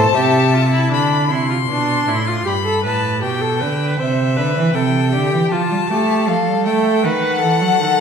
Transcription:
Already playing: viola A4, violin C5 A5
0.14 cello C3, viola G4, violin E5
0.54 viola F4
0.73 viola E4
0.91 cello D3, viola D4, violin B5
1.29 cello C3, viola E4, violin C6
1.50 viola F4
1.68 cello B2, viola D4
2.07 cello A2, viola E4
2.27 viola F4
2.45 cello G2, viola G4, violin B5
2.64 viola A4
2.84 cello A2, viola B4, violin A5
3.22 cello B2, viola G4, violin G5
3.41 viola A4
3.60 cello D3, viola B4
3.98 cello C3, viola C5, violin E5
4.37 cello D3, viola B4
4.56 cello E3
4.74 cello C3, viola A4, violin G5
5.13 cello D3, viola G4
5.32 cello E3
5.51 cello F3, viola F4, violin A5
5.70 cello G3
5.90 cello A3, viola G4
6.28 cello F3, viola A4, violin F5
6.48 cello G3
6.66 cello A3, violin G5
7.04 cello D#3, viola B4, violin F#5
7.42 cello E3, viola A4
7.61 cello F#3
7.79 cello D#3

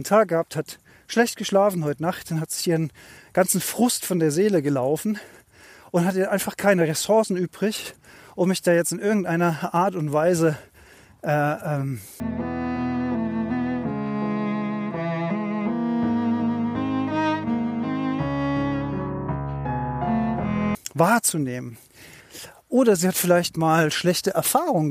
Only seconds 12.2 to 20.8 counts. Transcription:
Already playing: grand piano E2 B2, cello A3
12.39 grand piano E3, cello B3
12.75 grand piano B2
13.12 grand piano E3, cello A3
13.49 grand piano B2, cello B3
13.85 grand piano C#3, cello G#3
14.22 grand piano E3
14.94 cello E3, grand piano E3
15.30 cello G#3
15.65 grand piano E3, cello A#3
16.02 grand piano G#2
16.39 grand piano D#3
16.75 grand piano G#2, cello C4
17.10 grand piano D#3, cello D#4
17.47 grand piano G#2, cello A#3
17.83 grand piano D#3, cello C4
18.19 grand piano C#2, cello C#4
18.56 grand piano G#2
18.92 grand piano F#3
19.28 grand piano C#2
19.65 grand piano B2 G#5
20.01 grand piano F3 F5, cello A3
20.38 grand piano E1 E2, cello G#3
20.56 grand piano B2

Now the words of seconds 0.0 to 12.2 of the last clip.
Tag gehabt, hat schlecht geschlafen heute Nacht und hat sich ihren ganzen Frust von der Seele gelaufen und hat einfach keine Ressourcen übrig, um mich da jetzt in irgendeiner Art und Weise äh, ähm,